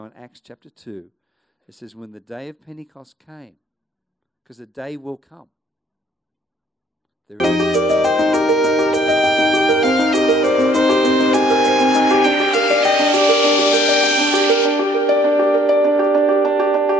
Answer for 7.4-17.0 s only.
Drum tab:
SH |xxxxxxxxxxxxxxxx|xxxxxxxxxxxxxxxx|xxxxxxxxxxxxxxxx|----------------|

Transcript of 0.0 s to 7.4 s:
in Acts chapter 2, it says, When the day of Pentecost came, because the day will come, there